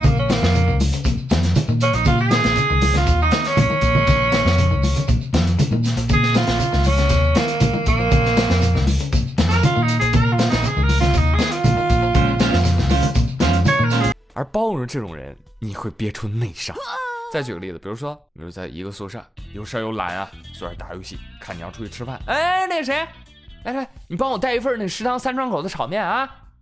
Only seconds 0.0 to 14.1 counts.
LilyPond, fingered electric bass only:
\new Staff \with { instrumentName = "Fingered electric bass" } { \clef bass \time 4/4 \key bes \minor \tempo 4 = 119 bes,,8. f,8 des,8 r16 bes,,16 r16 f,8 r16 bes,8 bes,,16 | bes,8. bes,,16 r16 des,8. ees,8 r8 bes,,16 r16 bes,,8 | bes,,8. f,8 des,8 r16 bes,,16 r16 f,8 r16 bes,8 bes,,16 | bes,8. bes,,16 r16 des,8. ees,8 r8 bes,,16 r16 bes,,8 |
bes,,8. f,8 des,8 r16 bes,,16 r16 f,8 r16 bes,8 bes,,16 | bes,8. bes,,16 r16 des,8. ees,8 r8 bes,,16 r16 bes,,8 | bes,,8. f,8 des,8 r16 bes,,16 r16 f,8 r16 bes,8 bes,,16 | }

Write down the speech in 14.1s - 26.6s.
而包容这种人，你会憋出内伤。再举个例子，比如说，比如在一个宿舍，有事又懒啊，坐着打游戏，看你要出去吃饭，哎，那谁，来来，你帮我带一份那食堂三窗口的炒面啊，